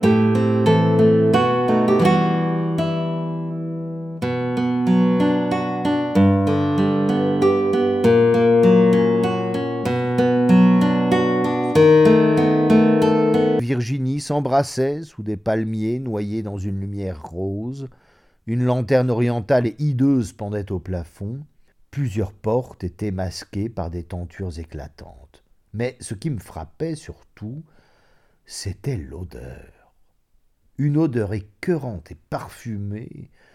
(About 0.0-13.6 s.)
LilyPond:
\new Staff \with { instrumentName = "Nylon-string guitar" } { \time 3/4 \key e \minor \tempo 4 = 95 << { g'4 a'4 fis'8. g'16 | fis'4 e'4 r4 | \key b \minor r2. | r2. |
r2. | r2. | \key b \phrygian r2. | } \\ { a,8 c'8 e8 a8 b,8 <a dis'>8 | <e g b>2. | b,8 b8 fis8 d'8 fis'8 d'8 | g,8 d8 g8 b8 g'8 b8 |
ais,8 ais8 fis8 cis'8 fis'8 cis'8 | b,8 b8 fis8 d'8 fis'8 d'8 | dis8 a8 b8 a8 a'8 b8 | } >> }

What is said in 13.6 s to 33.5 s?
Virginies s'embrassaient sous des palmiers noyés dans une lumière rose. Une lanterne orientale et hideuse pendait au plafond. Plusieurs portes étaient masquées par des tentures éclatantes. Mais ce qui me frappait surtout, c'était l'odeur. Une odeur écœurante et parfumée